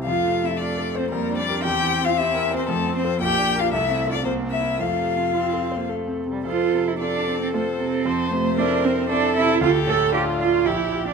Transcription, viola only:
\new Staff \with { instrumentName = "Viola" } { \time 3/4 \key f \major \tempo 4 = 114 a2 g4 | c'2. | bes4 a4 bes4 | a4 c'8. bes16 a8. g16 |
a'4 a'2 | c''4 bes'4 a'4 | a'4 f'4 g'4 | }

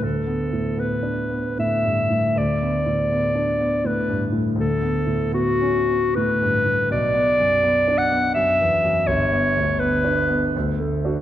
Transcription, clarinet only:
\new Staff \with { instrumentName = "Clarinet" } { \time 3/4 \key g \lydian \tempo 4 = 81 a'4 b'4 e''4 | d''2 b'8 r8 | a'4 fis'4 b'4 | d''4. fis''8 e''4 |
cis''4 b'4 r4 | }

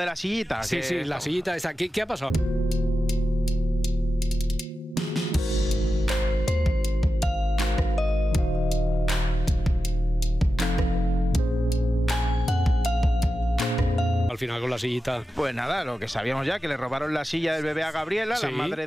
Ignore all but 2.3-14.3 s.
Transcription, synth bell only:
\new Staff \with { instrumentName = "Synth bell" } { \time 4/4 \key ees \dorian \tempo 4 = 80 r1 | r4 c''8 c''4 f''4 ees''8~ | ees''4 r2. | r4 aes''8 ges''8 f''4. f''8 | }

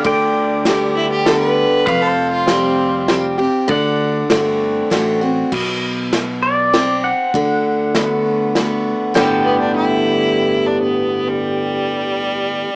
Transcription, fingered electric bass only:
\new Staff \with { instrumentName = "Fingered electric bass" } { \clef bass \time 3/4 \key d \dorian \tempo 4 = 99 d,2. | f,,2. | d,4 g,,4 a,,4 | \key g \major b,,2. |
d,2. | g,,2.~ | g,,2. | }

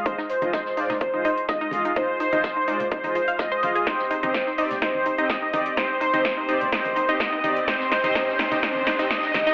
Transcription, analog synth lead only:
\new Staff \with { instrumentName = "Analog synth lead" } { \time 4/4 \key f \dorian \tempo 4 = 126 c''8 c''4. c''4 ees''4 | c''8 c''4. c''4 ees''4 | c''8 c''4. c''4 ees''4 | c''8 c''4. c''4 ees''4 |
c''8 c''4. c''4 ees''4 | }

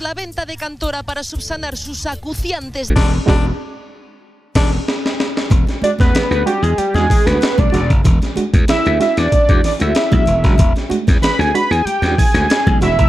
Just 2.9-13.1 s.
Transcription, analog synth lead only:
\new Staff \with { instrumentName = "Analog synth lead" } { \time 4/4 \key e \mixolydian \tempo 4 = 94 r1 | r8 d''16 b'8 b'16 g'16 gis'16 g'16 gis'16 gis'16 b'8 d''8 r16 | r4 e''8 e''16 d''16 d''8 d''16 e''4~ e''16~ | e''16 r8. b''16 gis''16 b''16 gis''16 g''8 gis''4 e''8 | }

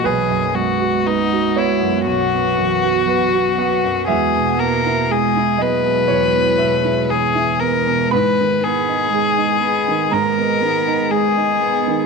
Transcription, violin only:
\new Staff \with { instrumentName = "Violin" } { \time 4/4 \key gis \minor \tempo 4 = 60 gis'8 fis'8 dis'8 e'8 fis'2 | gis'8 ais'8 gis'8 b'4. gis'8 ais'8 | b'8 gis'4. ais'4 gis'4 | }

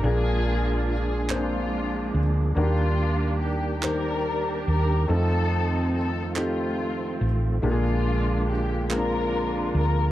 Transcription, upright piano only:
<<
  \new Staff \with { instrumentName = "Upright piano" } { \time 6/8 \key bes \mixolydian \tempo 4. = 47 <bes d' f' aes' bes'>4 r8 <bes c' d' f' aes' c''>4 r8 | <bes d' ges' g' bes'>4 r8 <ees bes d' g' c''>4 r8 | <a c' ees' f' a'>4 r8 <a c' ees' f' g'>4 r8 | <aes bes d' f' g' aes'>4 r8 <aes bes c' d' f' bes'>4 r8 | }
  \new Staff \with { instrumentName = "Upright piano" } { \clef bass \time 6/8 \key bes \mixolydian bes,4. r4. | ees4. r4. | r2. | bes,4. r4. | }
>>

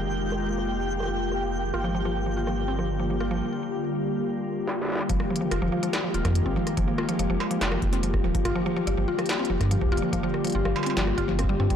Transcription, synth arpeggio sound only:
\new Staff \with { instrumentName = "Synth arpeggio sound" } { \clef bass \time 4/4 \key f \dorian \tempo 4 = 143 r1 | f'16 f16 f16 f16 r16 f16 f'16 f16 r16 c'16 f16 r16 f16 f16 f'16 f16 | r1 | f16 r16 f16 f16 f'16 f16 f16 f16 r16 f16 f'16 f16 r16 c'16 f16 r16 |
f16 f16 f'16 f16 f16 f16 r16 f16 f'16 f16 r16 c'16 f16 r16 f16 f16 | f'16 f16 f16 f16 r16 f16 f'16 f16 r16 c'16 f16 r16 f16 f16 f'16 f16 | f16 f16 r16 f16 f'16 f16 r16 c'16 f16 r16 f'16 f16 c'16 g16 c'16 g16 | }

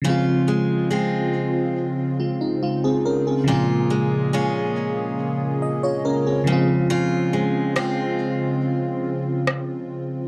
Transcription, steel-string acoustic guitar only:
\new Staff \with { instrumentName = "Steel-string acoustic guitar" } { \clef bass \time 4/4 \key des \major \tempo 4 = 70 <des f'>8 aes8 <aes c' f'>2. | <bes, f'>8 aes8 <aes des' f'>2~ <aes des' f'>8 des8 | <des f'>8 aes8 <aes c' f'>2. | }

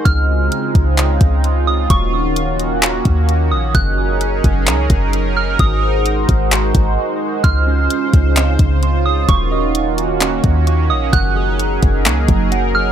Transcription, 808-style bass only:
\new Staff \with { instrumentName = "808-style bass" } { \clef bass \time 4/4 \key des \major \tempo 4 = 130 des,4 r8 des,4 des,4. | ees,,2~ ees,,8 ees,4 bes,,8 | ges,,4. ges,,8 des,8 ges,,4. | aes,,4. aes,,4 aes,,8 r4 |
des,4 r8 des,4 des,4. | ees,,2~ ees,,8 ees,4 bes,,8 | ges,,4. ges,,8 des,8 ges,,4. | }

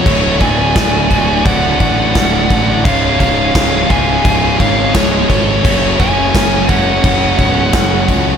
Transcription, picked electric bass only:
\new Staff \with { instrumentName = "Picked electric bass" } { \clef bass \time 4/4 \tempo 4 = 86 d,,8 d,,8 d,,8 d,,8 d,,8 a,,8 d,,8 a,,8 | cis,,8 cis,,8 cis,,8 cis,,8 cis,,8 gis,,8 cis,,8 gis,,8 | fis,,8 fis,,8 fis,,8 fis,,8 fis,,8 cis,,8 fis,,8 cis,8 | }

